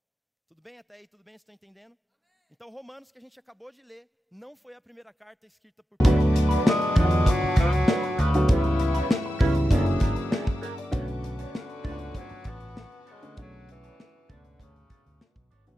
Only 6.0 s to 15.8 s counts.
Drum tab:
HH |xxxx-xxxx-xx-xxx|xxxx--oxxxxx-xxx|xxxx-xoxxxxx-xxx|x-xx--xxxxxx-xxx|
SD |----o-----o-o---|----o-----o-o---|----o-------o---|----o-------o---|
BD |o-----o-o-o-----|o-----o-o-o--o--|o-----o-o-o-----|o-----o-o-o--o--|